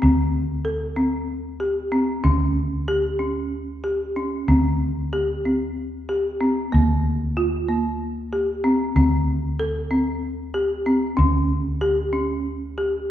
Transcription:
0.02 D2 C4
0.65 A4
0.96 C4
1.60 G4
1.92 C4
2.24 D2 C#4
2.88 G4
3.19 C#4
3.84 G4
4.16 C#4
4.48 D2 C4
5.13 G4
5.45 C4
6.09 G4
6.41 C4
6.72 D2 A#3
7.37 F4
7.68 A#3
8.33 G4
8.64 C4
8.96 D2 C4
9.60 A4
9.91 C4
10.54 G4
10.86 C4
11.17 D2 C#4
11.81 G4
12.13 C#4
12.78 G4

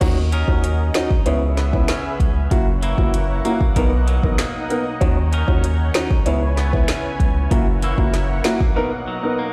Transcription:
0.01 D#2 D#3 C#4 D#4 F#4 A#4 D#5, kick, closed hi-hat, crash
0.32 C#4 D#4 A#4, closed hi-hat
0.48 D#2 C#4 D#4 F#4, kick
0.64 closed hi-hat
0.94 C#4 D#4 F#4, finger snap, snare, closed hi-hat
1.11 kick
1.26 C#2 C#3 B3 C#4 E4 G#4 B4 E5, closed hi-hat
1.57 B3, snare, closed hi-hat
1.73 B3 C#4 E4, kick
1.88 C#4, finger snap, snare, closed hi-hat
2.20 C#2, kick, closed hi-hat
2.51 F#1 F#2 A#3 E4 F#4 A#4 C#5 F#5, kick, closed hi-hat
2.82 E3 A#3 E4, closed hi-hat
2.98 F#1 A#3 E4 F#4, kick
3.14 closed hi-hat
3.45 A#3 E4 F#4, closed hi-hat
3.61 kick
3.76 B1 B2 B3 D#4 A#4 D#5, kick, closed hi-hat
4.07 F#3, closed hi-hat
4.23 A#1 B3 D#4 A#4, kick
4.38 A#3, finger snap, snare, closed hi-hat
4.70 B3 D#4 A#4, closed hi-hat
5.01 D#2 D#3 C#4 D#4 F#4 C#5, kick, closed hi-hat
5.33 C#4 D#4 A#4, closed hi-hat
5.48 D#2 C#4 D#4 F#4, kick
5.64 closed hi-hat
5.94 C#4 D#4 F#4, finger snap, snare, closed hi-hat
6.11 kick
6.26 C#2 C#3 B3 C#4 E4 B4 C#5 G#5, closed hi-hat
6.57 B3, snare, closed hi-hat
6.73 B3 C#4 E4, kick
6.88 C#4, finger snap, snare, closed hi-hat
7.20 C#2, kick, closed hi-hat
7.51 F#1 F#2 A#3 E4 F#4 A#4 C#5 F#5, kick, closed hi-hat
7.82 E3 A#3 E4, closed hi-hat
7.98 F#1 A#3 E4 F#4, kick
8.14 snare, closed hi-hat
8.44 A#3 E4 F#4, finger snap, snare, closed hi-hat
8.61 kick
8.76 B2 B3 D#4 A#4 D#5
9.08 F#3
9.23 B3 D#4 A#4
9.39 A#3

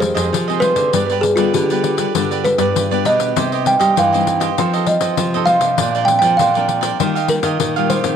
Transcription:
Already playing: F2
0.00 D#3 G#3 C4 C5, muted cavaquinho stroke, pandeiro
0.14 F2 G#4 C5 D#5, pandeiro
0.32 C3 F3, pandeiro
0.48 D#3 G#3 C4 G#4 C5 D#5, pandeiro
0.60 F4 G#4 B4 C5 D#5, pandeiro
0.76 D3, pandeiro
0.93 G2 G3 B3 D4 G4 B4 D5, pandeiro
1.10 G4 B4 D5, pandeiro
1.21 G#4, muted cavaquinho stroke, pandeiro
1.36 D3 G3 B3 D4 F4 G4 B4 D5, pandeiro
1.54 D3 D4 G4 B4 D5, pandeiro
1.70 G3 B3 D4 G4 B4 D5, pandeiro
1.84 pandeiro
1.97 G3 B3 D4 G4 B4 D5, pandeiro
2.15 G2 D3 G3 B3 D4 G4 B4 D5, pandeiro
2.31 G4 B4 D5, pandeiro
2.44 B4, muted cavaquinho stroke, pandeiro
2.58 G2 G3 B3 D4 G4 B4 D5, pandeiro
2.76 G2 D3, pandeiro
2.91 G3 B3 D4 G4 B4 D5, pandeiro
3.05 B2 D4 G4 B4 D5 D#5, pandeiro
3.20 pandeiro
3.36 C3 G3 C4 D#4 G4 C5 D#5, pandeiro
3.52 G4 C5 D#5, pandeiro
3.65 G3 C4 D#4 G5, muted cavaquinho stroke, pandeiro
3.79 G3 G4 C5 D#5 G5, pandeiro
3.96 G2 E3 D#4 G4 C5 D#5 F5, pandeiro
4.13 G3 C4 D#4 G4 C5 D#5, pandeiro
4.27 pandeiro
4.40 G4 C5 D#5, pandeiro
4.58 F3 C4 D#4 F4 A4 C5 D#5, pandeiro
4.73 A4 C5 D#5, pandeiro
4.87 C4 D#4 A4 D#5, muted cavaquinho stroke, pandeiro
5.01 F3 A4 C5 D#5, pandeiro
5.17 C3 F3, pandeiro
5.34 C4 D#4 A4 C5 D#5, pandeiro
5.46 F4 A4 C5 D#5 F5, pandeiro
5.61 C3 F3 C4 D4, pandeiro
5.78 A#2 D4 A#4 C5 D5, pandeiro
5.95 A#4 C5 D5, pandeiro
6.05 F3 C4 G5, muted cavaquinho stroke, pandeiro
6.09 D4
6.19 F3 D5 G5, pandeiro
6.24 A#4 C5
6.37 A#2 F3 D4 A#4 C5 D5 F5, pandeiro
6.54 F3 C4 D4 A#4 C5 D5, pandeiro
6.69 pandeiro
6.81 A#4 C5 D5, pandeiro
6.99 D#3 G3 A#3 F4 G4 D#5 F5, pandeiro
7.15 G4 D#5 F5, pandeiro
7.28 G3 A#3 F4 A#4, muted cavaquinho stroke, pandeiro
7.43 D#3 G4 D#5 F5, pandeiro
7.60 A#2 D#3, pandeiro
7.76 G3 A#3 F4 G4 D#5 F5, pandeiro
7.90 F4 G4 C5 D#5 F5, pandeiro
8.04 D#3 F3 C4 D#4, pandeiro

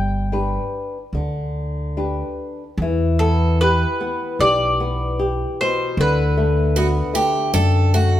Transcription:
Already playing: G1 G3 G5
0.32 D4 G4 B4
1.13 D2 D3
1.97 D4 G4 B4
2.77 E2
2.82 E3
3.19 B3 A4
3.61 G4 B4
4.00 B3
4.39 B1 G4 D5
4.80 B3
5.19 G4
5.61 B2 C5
5.97 D2 D3 B4
6.37 A3
6.76 B3 F#4
7.14 A3 G4
7.53 F#2 D4 A4
7.94 A3 F#4

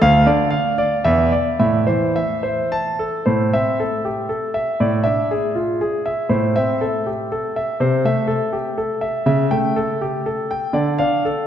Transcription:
0.01 D2 F5
0.26 D3 D5
0.50 F5
0.78 D5
1.04 E2 E5
1.32 D5
1.59 A2 E5
1.87 E3 C5
2.16 E5
2.43 C5
2.72 A5
2.99 A4
3.26 A2 C5
3.53 C4 E5
3.80 A4
4.05 G4
4.29 A4
4.54 E5
4.80 A2 D5
5.04 D4 E5
5.31 G#4
5.55 F4
5.81 G#4
6.06 E5
6.29 A2 C5
6.56 C4 E5
6.81 A4
7.06 G4
7.32 A4
7.56 E5
7.80 C3 C5
8.05 A3 E5
8.28 A4
8.53 G4
8.78 A4
9.01 E5
9.26 C#3 E5
9.51 A3 G5
9.76 A4
10.01 G4
10.26 A4
10.51 G5
10.73 D3 D5
10.98 D4 F5
11.25 A4

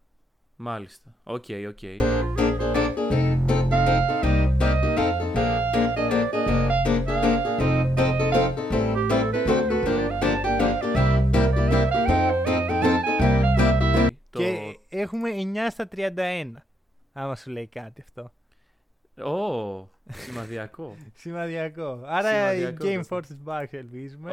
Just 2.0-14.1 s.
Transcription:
Already playing: A#1
2.00 D3 F3 A#3 D4 G#4 C5
2.22 F4
2.36 D3 F3 A#3 D4 G#4
2.59 A#3 D4 G#4 C5
2.74 D3 F3 A#3 D4 G#4 D5
2.97 A#3 D4 G#4
3.10 F1 F3 C4 D#4 A4
3.48 F3 C4 D#4 A4
3.71 C4 D#4 A4 F5
3.86 F3 C4 D#4 A4
4.09 C4 D#4 A4
4.23 C2 C3 G3 A#3 D#4 G4 D#5
4.46 C5
4.60 C3 G3 A#3 D#4 G4 D#5
4.83 A#3 D#4 G4
4.97 F2 F3 C4 D#4 A4 F5
5.20 C4 D#4 A4
5.34 A#1 D3 F3 A#3 D4 G#4 F5
5.73 D3 F3 A#3 D4 G#4
5.96 A#3 D4 G#4 D#5
6.09 D3 F3 A#3 D4 G#4 D5
6.33 A#3 D4 G#4 D#5
6.46 F1 D3 F3 A#3 D4 G#4
6.70 F5
6.85 D3 F3 A#3 D4 G#4
7.07 A#3 D4 G#4 F5
7.22 D3 F3 A#3 D4 G#4
7.45 A#3 D4 G#4
7.58 F1 F3 C4 D#4 A4 D#5
7.84 C5
7.97 F3 C4 D#4 A4 D#5
8.19 C4 D#4 A4
8.32 F3 C4 D#4 A4 F5
8.57 C4 D#4 A4
8.70 A1 E3 G3 C4 E4 A4
8.95 G4
9.09 E3 G3 C4 E4 A4
9.33 C4 E4 A4 B4
9.45 D2 D3 A3 C4 F#4 A4 C5
9.69 C4 F#4 A4 B4
9.83 G1 D3 F3 A#3 D4
9.87 G4 A#4
9.98 D5
10.11 F5
10.21 D3 F3 A#3 D4 G4 A5
10.44 A#3 D4 G4 G5
10.59 D3 F3 A#3 D4 G4 F5
10.81 A#3 D4 G4 D5
10.95 C2 C3 G3 A#3 E4 G4 E5
11.18 G4
11.33 C3 G3 A#3 E4 G4 A#4
11.53 G4 D5
11.57 A#3 E4
11.68 C3 G3 A#3 E5
11.72 E4 G4
11.91 G4 F5
11.95 A#3 E4
12.06 F2 F3 C4 D#4 A4 G5
12.30 C5
12.45 F3 C4 D#4 A4 D#5
12.69 C4 D#4 A4 G5
12.82 F3 C4 D#4 A4 A5
13.04 A4 G#5
13.08 C4 D#4
13.19 C2 C3 G3 A#3 E4 G4 G5
13.43 F5
13.56 C3 G3 A#3 E4 G4 E5
13.80 A#3 E4 G4 E5
13.96 C3 G3 A#3 E4 G4

